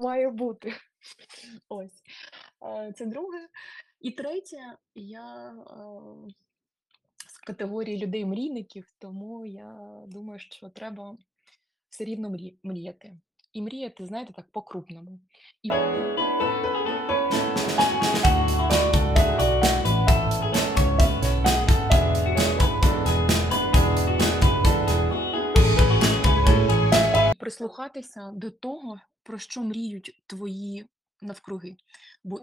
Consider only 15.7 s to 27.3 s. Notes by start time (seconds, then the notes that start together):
Already playing: E2 E3 G#3 B3 D4 E4
15.72 G#4 C#5
15.94 G#3 B3 D4 E4
16.17 G#3 B3 D4 E4 B4
16.40 A2 A3 B3 C#4 E4 A4 B4
16.63 B4
16.75 G#4
16.86 A3 B3 C#4 E4 A4
17.08 B3 C#4 E4 B4 C#5
17.31 A2 A3 B3 C#4 E4 A4, snare
17.55 G#4, snare
17.68 snare
17.78 A3 B3 C#4 E4 F#4 G#5, snare
18.01 B3 C#4 E4 G#4, snare
18.14 snare
18.23 D2 D3 A3 D4 E4 F#4 F#5, kick, closed hi-hat
18.48 closed hi-hat
18.59 E4
18.69 A3 D4 E4 F#4 D5, snare, closed hi-hat
18.92 C#2 D4 E4 F#4 A4, kick, closed hi-hat
19.15 D3 A3 D4 E4 F#4 G#4 E5, kick, closed hi-hat
19.38 B1 F#4 D5, closed hi-hat
19.60 A3 D4 E4 F#4 F#5, snare, closed hi-hat
19.84 A1 B3 C#4 E4 B4, closed hi-hat
20.07 A2 A3 B3 C#4 E4 A4 E5, kick, closed hi-hat
20.31 closed hi-hat
20.42 G#4
20.52 A3 B3 C#4 E4 A4 C#5, snare, closed hi-hat
20.76 C#2 C#5, kick, closed hi-hat
20.98 A2 A3 B3 C#4 E4 B4 E5, kick, closed hi-hat
21.22 B1 A4 C#5, snare, closed hi-hat
21.44 A3 B3 C#4 E4 G#4 F#5, snare, closed hi-hat
21.67 F#1 B3 C#4 E4 A4, kick, closed hi-hat
21.90 E1 E2 E3 G#3 B3 D4 E4 G#4 E5, kick, closed hi-hat
22.15 closed hi-hat
22.26 F#4
22.35 G#3 B3 D4 E4 G#4 C#5, snare, closed hi-hat
22.58 F#1 B3 D4 E4 B4, kick, closed hi-hat
22.62 G#3
22.82 E2 E3 G#3 B3 D4 E4 A4, kick, closed hi-hat
23.06 E1 G#4, snare, closed hi-hat
23.27 G#3 B3 D4 E4, snare, closed hi-hat
23.50 F#1 G#3 B3 D4 E4 B4, closed hi-hat
23.73 E1 E2 E3 G#3 B3 D4 E4 G#4, kick, closed hi-hat
23.97 closed hi-hat
24.07 F#4
24.18 G#3 B3 D4 E4 G#4, snare, closed hi-hat
24.41 F#1 G#3 B3 D4 E4 B4, kick, closed hi-hat
24.65 E2 E3 G#3 B3 D4 E4 A4, kick, closed hi-hat
24.87 E1 G#4, snare, closed hi-hat
25.09 G#3 B3 D4 E4 F#4
25.33 G#3 B3 D4 E4 G#4
25.54 A1 A2 G#3 C#4 E4 G#4 A4 C#5 G#5 C#6, kick, crash
25.77 A1 B4, kick, ride
25.90 F#4
26.00 G#3 C#4 E4 G#4, snare, ride
26.24 C#2 C#4 E4 G#4 B4, kick, ride
26.46 A2 G#3 C#4 E4 G#4 A4 C#5, kick, ride
26.69 A1 G#4, ride
26.92 G#3 C#4 E4 G#4 E5, snare, ride
27.14 G#1 B4 E5, ride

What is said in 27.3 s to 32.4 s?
прислухатися до того, про що мріють твої навкруги. Бо